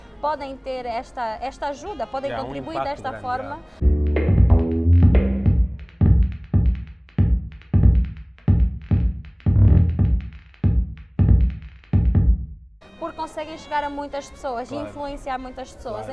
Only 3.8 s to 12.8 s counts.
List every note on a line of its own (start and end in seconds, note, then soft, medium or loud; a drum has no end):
3.80 4.34 D2 loud
4.07 closed hi-hat soft
4.16 snare loud
4.16 closed hi-hat medium
4.28 kick loud
4.38 kick loud
4.50 4.83 E2 medium
4.50 closed hi-hat soft
4.59 closed hi-hat medium
4.72 closed hi-hat soft
4.81 5.04 F2 medium
4.93 closed hi-hat soft
4.96 closed hi-hat soft
4.98 closed hi-hat soft
5.00 5.42 C2 medium
5.00 kick loud
5.00 closed hi-hat soft
5.03 closed hi-hat medium
5.15 snare loud
5.15 closed hi-hat soft
5.46 kick loud
5.46 closed hi-hat medium
5.79 closed hi-hat soft
5.89 closed hi-hat medium
6.01 kick loud
6.01 closed hi-hat soft
6.06 kick loud
6.23 closed hi-hat soft
6.32 closed hi-hat medium
6.44 closed hi-hat soft
6.54 kick medium
6.66 closed hi-hat soft
6.75 closed hi-hat medium
6.87 closed hi-hat soft
7.09 closed hi-hat soft
7.18 kick loud
7.18 closed hi-hat medium
7.52 closed hi-hat soft
7.62 closed hi-hat medium
7.74 kick loud
7.74 closed hi-hat soft
7.83 kick loud
7.95 closed hi-hat soft
8.05 closed hi-hat medium
8.17 closed hi-hat soft
8.38 closed hi-hat soft
8.48 kick loud
8.48 closed hi-hat medium
8.60 closed hi-hat soft
8.82 closed hi-hat soft
8.84 closed hi-hat soft
8.86 closed hi-hat soft
8.89 kick loud
8.89 closed hi-hat soft
8.91 closed hi-hat medium
8.94 closed hi-hat soft
8.97 closed hi-hat soft
9.00 closed hi-hat soft
9.25 closed hi-hat soft
9.40 closed hi-hat medium
9.46 kick medium
9.46 closed hi-hat soft
9.56 kick soft
9.59 kick soft
9.62 kick medium
9.65 kick medium
9.68 kick medium
9.68 closed hi-hat soft
9.70 kick medium
9.73 kick medium
9.75 kick medium
9.75 closed hi-hat medium
9.90 closed hi-hat soft
9.99 kick medium
10.05 closed hi-hat soft
10.21 closed hi-hat medium
10.33 closed hi-hat soft
10.35 closed hi-hat soft
10.39 closed hi-hat soft
10.42 closed hi-hat soft
10.46 closed hi-hat soft
10.49 closed hi-hat soft
10.54 closed hi-hat medium
10.64 kick medium
10.64 closed hi-hat medium
10.97 closed hi-hat soft
11.19 kick loud
11.19 closed hi-hat soft
11.29 kick loud
11.41 closed hi-hat medium
11.50 closed hi-hat medium
11.62 closed hi-hat soft
11.65 closed hi-hat soft
11.69 closed hi-hat soft
11.72 closed hi-hat soft
11.76 closed hi-hat soft
11.79 closed hi-hat soft
11.84 closed hi-hat medium
11.93 kick loud
11.93 closed hi-hat medium
12.05 closed hi-hat soft
12.15 kick loud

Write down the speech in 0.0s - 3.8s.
podem ter esta, esta ajuda, podem Yeah, um contribuir impacto desta grande, forma, yeah.